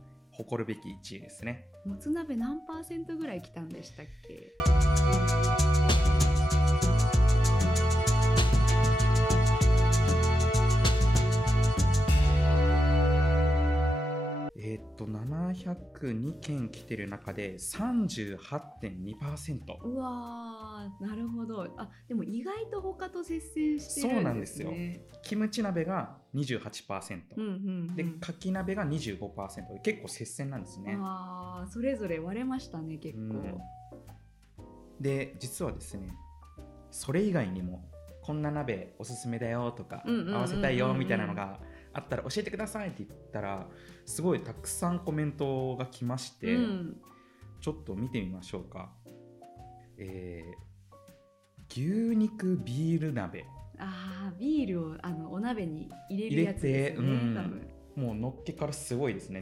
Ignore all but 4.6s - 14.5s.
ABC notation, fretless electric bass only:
X:1
M:4/4
L:1/16
Q:1/4=97
K:D
V:1 name="Fretless electric bass" clef=bass
D,,3 A,,,3 D,,3 D,,3 D,, z A,,, z | A,,,3 E,,,3 A,,,3 A,,,3 A,,, z A,,, z | A,,,3 E,,,3 A,,,3 A,,,3 A,,, z G,,, z | D,,12 z4 |]